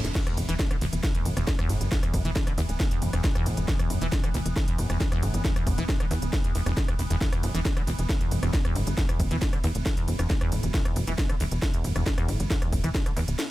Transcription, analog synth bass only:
0.04 E1
0.37 E1
0.49 E1
0.81 E1
0.93 E1
1.25 E1
1.37 E1
1.70 G1
1.81 G1
2.14 E1
2.25 E1
2.58 E2
2.69 D1
3.02 E1
3.13 E1
3.46 E1
3.57 E1
3.90 E1
4.02 E1
4.34 E1
4.46 E1
4.79 E1
4.90 E1
5.23 G1
5.34 G1
5.67 E1
5.78 E1
6.11 E2
6.22 D1
6.55 E1
6.66 E1
6.99 E1
7.11 E1
7.43 E1
7.55 E1
7.87 E1
7.99 E1
8.32 E1
8.43 E1
8.76 G1
8.87 G1
9.20 E1
9.31 E1
9.64 E2
9.75 D1
10.08 E1
10.19 E1
10.52 E1
10.63 E1
10.96 E1
11.08 E1
11.40 E1
11.52 E1
11.84 E1
11.96 E1
12.29 G1
12.40 G1
12.73 E1
12.84 E1
13.17 E2
13.28 D1

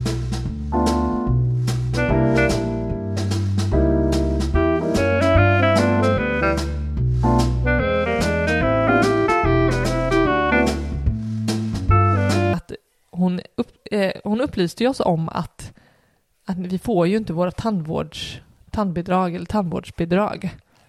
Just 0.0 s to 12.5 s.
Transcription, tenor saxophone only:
1.97 D4
2.13 A#3
2.37 D4
4.55 G4
4.81 A#3
4.97 C#4
5.22 E4
5.37 F4
5.62 E4
5.79 D4
6.02 C4
6.18 B3
6.42 G3
7.66 D4
7.79 C4
8.06 A#3
8.22 D4
8.47 D#4
8.62 E4
8.88 F4
9.03 G4
9.28 A4
9.45 G4
9.70 B3
9.85 E4
10.11 G4
10.26 F#4
10.52 D4
11.91 A4
12.17 D4
12.32 F4

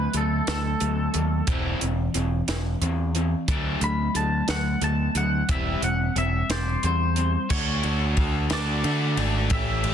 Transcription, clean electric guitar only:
Already playing: B4
0.17 A4
0.49 A4
3.84 B5
4.16 A5
4.50 F#5
4.84 A5
5.17 F#5
5.51 E5
5.84 F#5
6.18 E5
6.50 C5 D5
6.86 C5
7.50 C#5
8.53 D5
9.53 E5

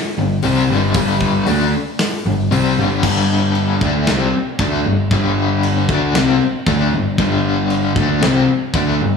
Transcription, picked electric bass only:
0.17 G1
0.44 C2
0.70 G1
0.95 G1
1.48 D2
2.25 G1
2.51 C2
2.77 G1
3.03 G1
3.81 D2
4.08 C2
4.35 muted picked electric bass stroke
4.59 D2
4.85 G1
5.12 G1
5.89 D2
6.15 C2
6.42 muted picked electric bass stroke
6.67 D2
6.93 G1
7.18 G1
7.96 D2
8.21 C2
8.48 muted picked electric bass stroke
8.73 D2
9.01 G1

